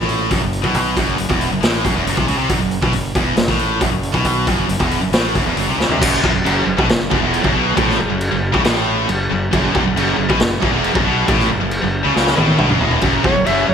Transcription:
Already playing: fingered electric bass A1, distorted electric guitar A2
0.09 open hi-hat
0.30 fingered electric bass F#1, distorted electric guitar F#2, kick, open hi-hat
0.41 fingered electric bass F#1, distorted electric guitar F#2
0.53 open hi-hat
0.63 fingered electric bass B1, distorted electric guitar B2, kick
0.74 kick, open hi-hat
0.96 fingered electric bass F#1, distorted electric guitar F#2, kick, open hi-hat
1.18 fingered electric bass F#1, distorted electric guitar F#2, open hi-hat
1.29 fingered electric bass E1, distorted electric guitar E2, kick
1.41 open hi-hat
1.50 fingered electric bass F#1, distorted electric guitar F#2
1.61 fingered electric bass A1, distorted electric guitar A2, snare, open hi-hat
1.84 fingered electric bass F#1, distorted electric guitar F#2, kick, open hi-hat
1.95 fingered electric bass E1, distorted electric guitar E2
2.05 fingered electric bass F#1, distorted electric guitar F#2, open hi-hat
2.16 fingered electric bass C2, distorted electric guitar C3, kick
2.28 fingered electric bass C#2, distorted electric guitar C#3, open hi-hat
2.38 fingered electric bass C2, distorted electric guitar C3
2.49 fingered electric bass F#1, distorted electric guitar F#2, kick, open hi-hat
2.60 fingered electric bass F#1, distorted electric guitar F#2
2.71 open hi-hat
2.82 fingered electric bass B1, distorted electric guitar B2, kick
2.93 fingered electric bass F#1, distorted electric guitar F#2, open hi-hat
3.15 fingered electric bass E1, distorted electric guitar E2, kick, open hi-hat
3.37 fingered electric bass F#1, distorted electric guitar F#2, snare, open hi-hat
3.48 fingered electric bass A1, distorted electric guitar A2, kick, snare
3.59 open hi-hat
3.81 fingered electric bass F#1, distorted electric guitar F#2, kick, open hi-hat
3.92 fingered electric bass F#1, distorted electric guitar F#2
4.03 open hi-hat
4.14 fingered electric bass B1, distorted electric guitar B2, kick
4.25 kick, open hi-hat
4.47 fingered electric bass F#1, distorted electric guitar F#2, kick, open hi-hat
4.69 fingered electric bass F#1, distorted electric guitar F#2, open hi-hat
4.80 fingered electric bass E1, distorted electric guitar E2, kick
4.91 open hi-hat
5.01 fingered electric bass F#1, distorted electric guitar F#2
5.12 fingered electric bass A1, distorted electric guitar A2, snare, open hi-hat
5.35 fingered electric bass F#1, distorted electric guitar F#2, kick, open hi-hat
5.46 fingered electric bass E1, distorted electric guitar E2
5.56 fingered electric bass F#1, distorted electric guitar F#2, open hi-hat
5.67 fingered electric bass C2, distorted electric guitar C3
5.77 fingered electric bass C#2, distorted electric guitar C#3, snare
5.88 fingered electric bass C2, distorted electric guitar C3, floor tom
6.00 fingered electric bass F#1, distorted electric guitar F#2, kick, crash
6.21 fingered electric bass E1, distorted electric guitar E2, kick
6.34 fingered electric bass F#1, distorted electric guitar F#2
6.44 fingered electric bass F#1, distorted electric guitar F#2, crash
6.66 fingered electric bass F#1, distorted electric guitar F#2
6.77 fingered electric bass B1, distorted electric guitar B2, kick
6.89 fingered electric bass F#1, distorted electric guitar F#2, snare, crash
7.11 fingered electric bass F#1, distorted electric guitar F#2, kick
7.21 fingered electric bass E1, distorted electric guitar E2
7.34 crash
7.42 fingered electric bass F#1, distorted electric guitar F#2, kick
7.54 fingered electric bass B1, distorted electric guitar B2
7.76 fingered electric bass A1, distorted electric guitar A2, kick, crash
7.90 snare
7.98 fingered electric bass F#1, distorted electric guitar F#2
8.10 fingered electric bass F#1, distorted electric guitar F#2
8.21 crash
8.31 fingered electric bass F#1, distorted electric guitar F#2
8.53 fingered electric bass C#2, distorted electric guitar C#3, kick
8.65 fingered electric bass A1, distorted electric guitar A2, snare, crash
9.08 fingered electric bass F#1, distorted electric guitar F#2, crash
9.31 fingered electric bass F#1, distorted electric guitar F#2
9.53 fingered electric bass F#1, distorted electric guitar F#2, kick, crash
9.75 fingered electric bass E1, distorted electric guitar E2, kick
9.85 fingered electric bass F#1, distorted electric guitar F#2
9.96 fingered electric bass F#1, distorted electric guitar F#2, crash
10.18 fingered electric bass F#1, distorted electric guitar F#2
10.29 fingered electric bass B1, distorted electric guitar B2, kick
10.40 fingered electric bass F#1, distorted electric guitar F#2, snare, crash
10.62 fingered electric bass F#1, distorted electric guitar F#2, kick
10.73 fingered electric bass E1, distorted electric guitar E2
10.84 crash
10.95 fingered electric bass F#1, distorted electric guitar F#2, kick
11.06 fingered electric bass B1, distorted electric guitar B2
11.27 fingered electric bass A1, distorted electric guitar A2, kick, crash
11.39 snare
11.50 fingered electric bass F#1, distorted electric guitar F#2
11.60 fingered electric bass F#1, distorted electric guitar F#2
11.71 crash
11.82 fingered electric bass F#1, distorted electric guitar F#2
12.03 fingered electric bass C#2, distorted electric guitar C#3
12.14 fingered electric bass C#2, distorted electric guitar C#3, snare
12.27 snare
12.36 fingered electric bass A1, distorted electric guitar A2, high tom
12.47 high tom
12.58 fingered electric bass B1, distorted electric guitar B2, mid tom
12.68 fingered electric bass F#1, distorted electric guitar F#2, mid tom
12.79 fingered electric bass E1, distorted electric guitar E2, floor tom
12.91 floor tom
13.01 fingered electric bass F#1, distorted electric guitar F#2, kick, crash
13.23 fingered electric bass E1, distorted electric guitar E2, clarinet C#5, kick
13.34 fingered electric bass F#1, distorted electric guitar F#2
13.45 fingered electric bass F#1, distorted electric guitar F#2, clarinet E5, crash
13.68 fingered electric bass F#1, distorted electric guitar F#2, clarinet C#5

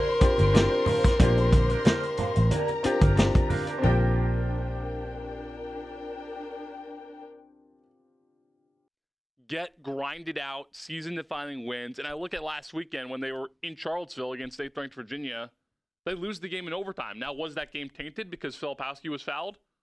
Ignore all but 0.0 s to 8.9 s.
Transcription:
Already playing: grand piano C4 D4 F4 G4, alto saxophone A#4, string section C5 C6
0.20 grand piano C4 D4 F4 G4, muted clean electric guitar stroke, muted fingered electric bass stroke, kick, closed hi-hat
0.37 fingered electric bass G1, clean electric guitar D4 G4 A#4 D5, closed hi-hat, high conga
0.53 grand piano C4 D4 F4 G4, clean electric guitar D4 G4 A#4 D5, snare, closed hi-hat
0.70 muted clean electric guitar stroke
0.85 clean electric guitar D4 G4 A#4 F5, open hi-hat, high conga, low conga
1.03 muted clean electric guitar stroke, kick, snare, closed hi-hat
1.18 fingered electric bass A#1, grand piano C4 D4 F4 G4, clean electric guitar D4 G4 A#4 D5, kick, closed hi-hat, low conga
1.36 muted clean electric guitar stroke, closed hi-hat
1.51 muted clean electric guitar stroke, kick, closed hi-hat, high conga
1.69 clean electric guitar D4 G4 A#4 D5, closed hi-hat
1.84 clean electric guitar D4 G4 A#4 D5, snare, closed hi-hat, muted conga, high conga
2.02 muted clean electric guitar stroke, closed hi-hat
2.17 clean electric guitar D4 G4 A#4 F5, muted fingered electric bass stroke, closed hi-hat, low conga
2.35 fingered electric bass A1, muted clean electric guitar stroke, closed hi-hat
2.50 clean electric guitar D4 G4 A#4 D5, string section A#4 A#5, closed hi-hat, high conga
2.68 closed hi-hat, muted conga
2.83 grand piano C4 D4 F4 G4, muted clean electric guitar stroke, muted fingered electric bass stroke, closed hi-hat
3.01 fingered electric bass G1, clean electric guitar D4 G4 A#4 D5, kick, closed hi-hat, high conga
3.16 grand piano C4 D4 F4 G4, muted clean electric guitar stroke, snare, closed hi-hat
3.33 muted clean electric guitar stroke, kick, closed hi-hat, high conga
3.49 clean electric guitar D4 G4 A#4 F5, open hi-hat, high conga, low conga
3.67 clean electric guitar D4 G4 A#4 D5, closed hi-hat
3.78 grand piano C4 D4, clean electric guitar D4
3.83 fingered electric bass A#1, string section D4 A#4 G5, grand piano F4, clean electric guitar G4 A#4 D5, high conga
3.89 grand piano G4

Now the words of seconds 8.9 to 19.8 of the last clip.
get grinded out season defining wins. And I look at last weekend when they were in Charlottesville against eighth ranked Virginia, they lose the game in overtime. Now, was that game tainted because Filipowski was fouled?